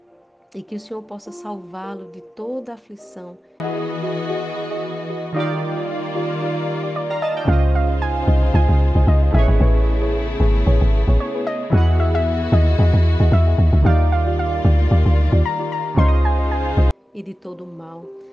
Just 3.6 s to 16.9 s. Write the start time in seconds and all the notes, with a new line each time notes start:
Already playing: E3 B3 E4 F#4 G#4 D#5
3.64 F#4 G#4 D#5
4.03 F#4 G#4 D#5
4.29 F#4 G#4 D#5
4.70 F#4 G#4 D#5
5.09 F#4 G#4 D#5
5.33 D#3 G3 A#3 D#4 F4 G4 D5
5.38 G4 D5
5.77 F4 G4 D5
6.15 F4 G4 D5
6.41 F4 G4 D5
6.83 F4 G4 D5
6.96 D5
7.09 F4 G4 D5 F5 A#5
7.22 D#5 A5
7.37 D5 G5
7.45 C#2 C#3 C#4 D#4 F4 G#4 C5 D#5 F5
7.51 C5 D#5
7.75 F5
7.89 F4 C5 D#5
8.02 G#5
8.27 C2 F4 C5 D#5
8.54 C#2 F4 C5 D#5 G#5
8.69 C#2
8.95 C2 F4 C5 D#5
9.07 C#2 D#5
9.22 F4 C5 D#5
9.31 A1 A3 B3 E4 G#4 E5
9.37 B4 C#5
9.48 G#1
9.60 A1 G#4 B4 C#5
10.02 G#4 B4 C#5
10.40 G#1 G#4 B4 C#5
10.67 A1 G#4 B4 C#5
10.81 G#1
11.08 A1 G#4 B4 C#5
11.20 C#5
11.34 G#4 B4 C#5
11.47 D#5
11.70 E2 E3 E4 F#4 G#4 D#5
11.75 G#4 F#5
12.00 E5
12.14 F#4 G#4 E5
12.52 D#2 F#4 G#4 D#5
12.79 E2 F#4 G#4 D#5
12.93 E2
13.20 D#2 F#4 G#4 D#5
13.32 E2 E5
13.47 F#4 G#4 D#5
13.58 D#2
13.73 C#2
13.82 D#2 D#3 G3 A#3 D#4 F4 G4 D5
13.86 G4 D5 F5
14.12 F5
14.26 F4 G4 D5
14.39 F5
14.65 D2 F4 G4 D5
14.91 D#2 F4 G4 D5
15.06 D2
15.32 D#2 F4 G4 D5
15.45 A#5
15.59 F4 G4 D5
15.72 A#5
15.95 C#2 C#3 C#4 D#4 F4 G#4 C5 D#5 C6
16.00 C5 C#5
16.08 D#5
16.25 G#5
16.38 F4 C5 D#5
16.51 G#5
16.77 C2 F4 C5 D#5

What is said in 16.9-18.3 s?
e de todo mal.